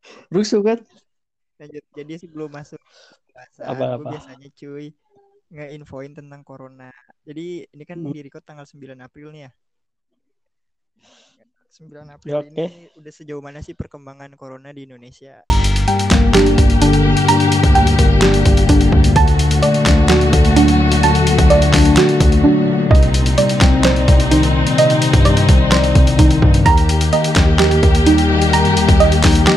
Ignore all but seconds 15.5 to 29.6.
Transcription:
Already playing: 808-style bass G1, tine electric piano G2, string section A#2 A#3 G4, synth pluck A#5
15.53 closed hi-hat
15.64 closed hi-hat
15.76 closed hi-hat
15.88 tine electric piano G3, synth pluck G5, closed hi-hat
15.99 closed hi-hat
16.11 808-style bass G1, tine electric piano A#3, kick, snare, clap, closed hi-hat
16.34 tine electric piano D4, synth pluck G4, snare, clap, closed hi-hat
16.46 closed hi-hat
16.58 808-style bass G1, tine electric piano G2, kick, closed hi-hat
16.70 closed hi-hat
16.82 tine electric piano D3, synth pluck D4, closed hi-hat
16.93 closed hi-hat
17.17 closed hi-hat
17.28 tine electric piano G2, synth pluck A#5, closed hi-hat
17.40 closed hi-hat
17.52 closed hi-hat
17.63 808-style bass D2, kick, closed hi-hat
17.75 tine electric piano G3, synth pluck G5, closed hi-hat
17.87 closed hi-hat
17.99 808-style bass G1, tine electric piano A#3, kick, closed hi-hat
18.22 tine electric piano D4, synth pluck G4, snare, clap, closed hi-hat
18.34 closed hi-hat
18.45 808-style bass G1, tine electric piano G2, kick, closed hi-hat
18.57 closed hi-hat
18.69 808-style bass G1, tine electric piano D3, synth pluck D4, kick, closed hi-hat
18.81 closed hi-hat
18.92 808-style bass D2, kick
19.04 closed hi-hat
19.16 808-style bass D2, tine electric piano D3, string section A3 F#4, synth pluck A5, kick, closed hi-hat
19.28 closed hi-hat
19.39 closed hi-hat
19.51 closed hi-hat
19.62 tine electric piano A3, synth pluck D5, closed hi-hat
19.74 closed hi-hat
19.86 808-style bass D2, tine electric piano D4, kick, snare, clap, closed hi-hat
20.09 synth pluck F#4, tine electric piano D5, snare, clap, closed hi-hat
20.21 closed hi-hat
20.33 808-style bass D2, tine electric piano D3, kick, closed hi-hat
20.45 closed hi-hat
20.56 tine electric piano F#3, synth pluck D4, closed hi-hat
20.68 closed hi-hat
20.92 closed hi-hat
21.03 tine electric piano D3, synth pluck A5, closed hi-hat
21.15 808-style bass D#2, closed hi-hat
21.27 808-style bass D2, closed hi-hat
21.38 808-style bass D2, kick, closed hi-hat
21.50 tine electric piano A3, synth pluck D5, closed hi-hat
21.62 closed hi-hat
21.73 808-style bass D2, tine electric piano D4, kick, snare, clap, closed hi-hat, open hi-hat
21.85 closed hi-hat
21.97 synth pluck F#4, tine electric piano D5, snare, clap, closed hi-hat
22.09 closed hi-hat
22.20 808-style bass D2, tine electric piano D3, kick, closed hi-hat
22.32 closed hi-hat
22.44 tine electric piano F#3, synth pluck D4
22.91 808-style bass C2, tine electric piano C3, string section C4 D#4, synth pluck D#5, kick
22.95 closed hi-hat
23.03 closed hi-hat
23.14 closed hi-hat
23.26 closed hi-hat
23.38 tine electric piano G3, synth pluck D5, closed hi-hat
23.49 closed hi-hat
23.61 808-style bass C2, tine electric piano C4, kick, snare, clap, closed hi-hat
23.84 synth pluck C5, tine electric piano D5, snare, clap, closed hi-hat
23.96 closed hi-hat
24.08 808-style bass C2, tine electric piano C3, kick, closed hi-hat
24.20 closed hi-hat
24.31 tine electric piano D#3, synth pluck D#4, closed hi-hat
24.43 closed hi-hat
24.67 closed hi-hat
24.78 tine electric piano C3, synth pluck D#5, closed hi-hat
24.90 closed hi-hat
25.02 closed hi-hat
25.13 808-style bass G2, kick, closed hi-hat
25.25 tine electric piano G3, synth pluck D5, closed hi-hat
25.37 closed hi-hat
25.49 808-style bass C2, tine electric piano C4, kick, closed hi-hat
25.72 synth pluck C5, tine electric piano D5, snare, clap, closed hi-hat
25.84 closed hi-hat
25.95 808-style bass C2, tine electric piano C3, kick, closed hi-hat
26.07 closed hi-hat
26.19 808-style bass C2, tine electric piano D#3, synth pluck D#4, kick, closed hi-hat
26.31 closed hi-hat
26.42 808-style bass G2, kick
26.54 closed hi-hat
26.66 808-style bass D#2, string section D#3 A#3 G4, tine electric piano D#3, synth pluck A#5, kick, closed hi-hat
26.77 closed hi-hat
26.89 closed hi-hat
27.01 closed hi-hat
27.12 tine electric piano A#3, synth pluck D#5, closed hi-hat
27.24 closed hi-hat
27.36 808-style bass D#2, tine electric piano D#4, kick, snare, clap, closed hi-hat
27.59 synth pluck G4, tine electric piano D#5, snare, clap, closed hi-hat
27.71 closed hi-hat
27.83 808-style bass D#2, tine electric piano D#3, kick, closed hi-hat
27.95 closed hi-hat
28.06 tine electric piano G3, synth pluck D#4, closed hi-hat
28.18 closed hi-hat
28.42 closed hi-hat
28.53 tine electric piano D#3, synth pluck A#5, closed hi-hat
28.65 808-style bass F#2, closed hi-hat
28.77 808-style bass D#2, closed hi-hat
28.88 808-style bass D#2, kick, closed hi-hat
29.00 tine electric piano A#3, synth pluck D#5, closed hi-hat
29.12 closed hi-hat
29.23 808-style bass D#2, tine electric piano D#4, kick, snare, clap, closed hi-hat, open hi-hat
29.35 closed hi-hat
29.47 synth pluck G4, tine electric piano D#5, snare, clap, closed hi-hat

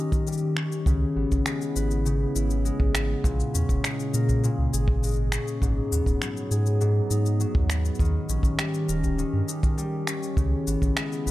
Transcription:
Already playing: ambient pad D#3 C#4 G4, harp D#3 C#4 D#4 A#4
0.12 kick, shaker
0.27 harp G3, shaker
0.32 shaker
0.37 shaker
0.57 harp C#4, finger snap
0.72 shaker
0.86 sub bass C#2, harp C#3, ambient pad C#3 B3 E4, kick, shaker
1.16 sub bass G#1, harp B3
1.32 sub bass G#1, kick, shaker
1.46 harp G#3, finger snap, shaker
1.61 shaker
1.76 sub bass G#1, harp B4, shaker
1.91 shaker
2.05 harp C#3, shaker
2.35 sub bass G#1, harp E4, shaker
2.50 shaker
2.65 harp G#3, shaker
2.80 sub bass G#1, kick
2.94 harp B3, finger snap, shaker
3.24 sub bass A#1, harp A#2, ambient pad C#3 A#3 G#4, kick, shaker
3.40 shaker
3.54 sub bass E2, harp C#4, shaker
3.69 sub bass E1, kick, shaker
3.84 harp G#3, finger snap, shaker
4.00 shaker
4.14 sub bass A#2, harp A#4, shaker
4.29 kick, shaker
4.44 harp A#2, shaker
4.58 sub bass C#2
4.73 sub bass G#1, harp G#4, shaker
4.88 kick
5.03 harp G#3, shaker
5.06 shaker
5.08 shaker
5.11 shaker
5.13 shaker
5.16 shaker
5.32 harp C#4, finger snap, shaker
5.48 shaker
5.62 sub bass G#1, harp G#2, ambient pad F#3 B3, kick, shaker
5.92 sub bass D#2, harp B3, shaker
6.06 sub bass D#1, kick, shaker
6.22 harp F#3, finger snap, shaker
6.37 shaker
6.51 sub bass G#2, harp G#4, shaker
6.66 shaker
6.81 harp G#2, shaker
7.10 sub bass G#2, harp D#4, shaker
7.26 shaker
7.40 harp F#3, shaker
7.55 sub bass D#2, kick
7.70 harp B3, finger snap, shaker
7.85 shaker
7.95 shaker
7.99 sub bass D#2, ambient pad D#3 C#4 G4, harp D#3, kick, shaker
8.05 shaker
8.29 sub bass A#1, harp C#4, shaker
8.43 sub bass A#1, kick, shaker
8.59 harp G3, finger snap, shaker
8.74 shaker
8.89 sub bass D#1, harp A#4, shaker
9.04 kick, shaker
9.18 harp D#3, shaker
9.33 sub bass G2
9.48 harp D#4, shaker
9.63 kick, shaker
9.78 harp G3, shaker
10.07 harp C#4, finger snap, shaker
10.23 shaker
10.37 sub bass C#2, harp C#3, ambient pad C#3 B3 E4, kick, shaker
10.67 sub bass G#1, harp B3, shaker
10.82 sub bass G#1, kick, shaker
10.97 harp G#3, finger snap, shaker
11.12 shaker
11.26 sub bass G#1, harp B4, shaker

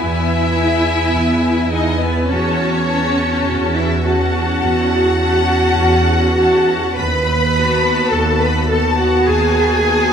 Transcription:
Already playing: viola section B3 E4, violin section G#5
0.00 double bass section E2, cello section E4, violin section E5
0.56 viola section B3 E4, violin section G#5
1.14 double bass section E2
1.72 viola section B3 E4, cello section D#4, violin section D#5 G#5
2.00 cello section B3, violin section B4
2.30 double bass section E2, cello section C#4, viola section C#4 F#4, violin section C#5 A5
2.89 viola section C#4 F#4, violin section A5
3.49 double bass section E2
3.76 cello section E4, violin section E5
4.04 viola section C#4 F#4, cello section F#4, violin section F#5 A5
4.62 double bass section E2
5.19 viola section C#4 F#4, violin section A5
5.75 double bass section E2
6.37 viola section C#4 F#4, violin section A5
6.96 double bass section D#2, cello section B4, violin section B5
7.55 viola section B3 F#4, violin section A5
8.11 double bass section D#2, cello section A4, violin section A5
8.41 cello section B4, violin section B5
8.70 viola section B3 F#4, cello section A4, violin section A5
8.98 cello section F#4, violin section F#5
9.27 double bass section D#2, cello section G#4, violin section G#5
9.86 viola section B3 F#4, violin section A5

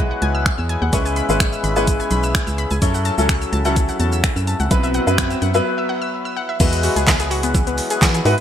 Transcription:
Already playing: fm bass B1, accordion E3 F#3 G#3 B3 F#4, grand piano G#3 E4 F#4 B4
0.11 synth pluck F#5
0.22 fm bass C#2, synth pluck G#5, closed hi-hat
0.35 synth pluck E6
0.46 finger snap, kick, closed hi-hat
0.58 fm bass E2, synth pluck E6
0.69 synth pluck G#5, closed hi-hat
0.82 fm bass D#2, synth pluck F#5
0.93 fm bass C#2, accordion C#3 E4, grand piano G#3 C#4 E4 B4, synth pluck C#5, kick, closed hi-hat, shaker
1.06 synth pluck G#5, shaker
1.16 synth pluck B5, closed hi-hat, shaker
1.29 fm bass G#1, grand piano G#3 C#4 E4 B4, shaker
1.40 synth pluck C#7, finger snap, kick, closed hi-hat, shaker
1.53 synth pluck E6, shaker
1.64 fm bass G#1, synth pluck B5, closed hi-hat, shaker
1.76 grand piano G#3 C#4 E4 B4, synth pluck G#5, shaker
1.87 kick, closed hi-hat, shaker
2.00 synth pluck G#5, shaker
2.11 fm bass B1, synth pluck B5, closed hi-hat, shaker
2.23 synth pluck E6, shaker
2.35 finger snap, kick, closed hi-hat, shaker
2.47 fm bass C#2, synth pluck E6, shaker
2.58 synth pluck B5, closed hi-hat, shaker
2.71 fm bass C#2, synth pluck G#5, shaker
2.82 fm bass F#2, grand piano F#3 C#4 E4 A4, accordion F#3 A3, synth pluck C#5, kick, closed hi-hat, swell, shaker
2.94 synth pluck F#5, shaker
3.05 synth pluck A5, closed hi-hat, shaker
3.18 fm bass C#2, grand piano F#3 C#4 E4 A4, shaker
3.29 synth pluck C#7, finger snap, kick, closed hi-hat, shaker
3.42 synth pluck E6, shaker
3.53 fm bass C#2, synth pluck A5, closed hi-hat, shaker
3.65 grand piano F#3 C#4 E4 A4, synth pluck F#5, shaker
3.76 kick, closed hi-hat, shaker
3.89 synth pluck F#5, shaker
4.00 fm bass E2, synth pluck A5, closed hi-hat, shaker
4.12 synth pluck E6, shaker
4.24 finger snap, kick, closed hi-hat, shaker
4.36 fm bass F#2, synth pluck E6, shaker
4.47 synth pluck A5, closed hi-hat, shaker
4.60 fm bass C#2, synth pluck F#5, shaker
4.71 fm bass B1, grand piano F#3 B3 E4 B4, accordion F#3 B3, synth pluck B4, kick, closed hi-hat, shaker
4.83 synth pluck E5, shaker
4.94 synth pluck F#5, closed hi-hat, shaker
5.07 fm bass F#2, grand piano F#3 B3 E4 B4, shaker
5.18 synth pluck B6, finger snap, kick, closed hi-hat, shaker
5.31 synth pluck E6, shaker
5.42 fm bass F#2, synth pluck F#5, closed hi-hat, shaker
5.54 grand piano F#3 B3 E4 B4, synth pluck E5, shaker
5.78 synth pluck E5
5.89 synth pluck F#5
6.02 synth pluck E6
6.25 synth pluck E6
6.37 synth pluck F#5
6.49 synth pluck E5
6.60 fm bass E2, accordion E3 F#3 G#3 B3 F#4, synth pluck E3, grand piano G#3 E4 F#4 B4, kick, crash, shaker
6.73 closed hi-hat, shaker
6.83 synth pluck F#4, open hi-hat, shaker
6.96 fm bass C#2, synth pluck G#4, closed hi-hat, shaker
7.07 synth pluck E5, kick, snare, clap, shaker
7.20 synth pluck G#4, closed hi-hat, shaker
7.31 synth pluck F#4, open hi-hat, shaker
7.43 synth pluck B3, closed hi-hat, shaker
7.54 synth pluck E3, kick, shaker
7.67 synth pluck B3, closed hi-hat, shaker
7.78 clap, open hi-hat, shaker
7.90 synth pluck G#4, closed hi-hat, shaker
8.02 fm bass E3, kick, snare, clap, shaker
8.14 synth pluck G#4, closed hi-hat, shaker
8.25 fm bass G#2, grand piano G#3 E4 F#4 B4, synth pluck F#4, open hi-hat, shaker

